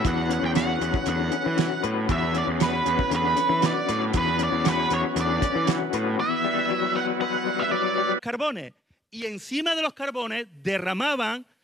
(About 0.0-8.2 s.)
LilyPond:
<<
  \new Staff \with { instrumentName = "Lead electric guitar" } { \time 4/4 \key e \dorian \tempo 4 = 117 fis''8 fis''16 g''16 fis''4 fis''4. r8 | e''8 d''8 b'4 b'4 d''8. r16 | b'8 d''8 b'8 cis''8 d''4 r4 | e''4. fis''8 fis''8. e''16 d''8. r16 | }
  \new Staff \with { instrumentName = "Transistor combo organ" } { \time 4/4 \key e \dorian <fis b b'>1~ | <fis b b'>1~ | <fis b b'>1 | <b e' fis' b'>1 | }
  \new Staff \with { instrumentName = "Clean electric guitar" } { \time 4/4 \key e \dorian <d e cis' fis' b'>8 cis'8 fis'8 cis'8 d8 cis'8 fis'8 b'8 | e8 cis'8 fis'8 cis'8 d8 cis'8 fis'8 b'8 | e8 cis'8 fis'8 cis'8 d8 cis'8 fis'8 b'8 | e,8 g8 fis8 b8 b'8 g8 fis8 g8 | }
  \new Staff \with { instrumentName = "Picked electric bass" } { \clef bass \time 4/4 \key e \dorian e,8. e,8. e,16 r16 e,8 r16 e8 r16 a,8 | e,8. e,8. e,16 r16 e,8 r16 e8 r16 a,8 | e,8. e,8. e,16 r16 e,8 r16 e8 r16 a,8 | r1 | }
  \new DrumStaff \with { instrumentName = "Drums" } \drummode { \time 4/4 <hh bd>8 hh8 <hh sn>8 hh16 bd16 hh8 hh8 <hh sn>8 hh8 | <hh bd>8 hh8 <hh sn>8 hh16 bd16 hh8 hh8 <hh sn>8 hh8 | <hh bd>8 hh8 <hh sn>8 hh8 hh8 <hh bd>8 <hh sn>8 hh8 | r4 r4 r4 r4 | }
>>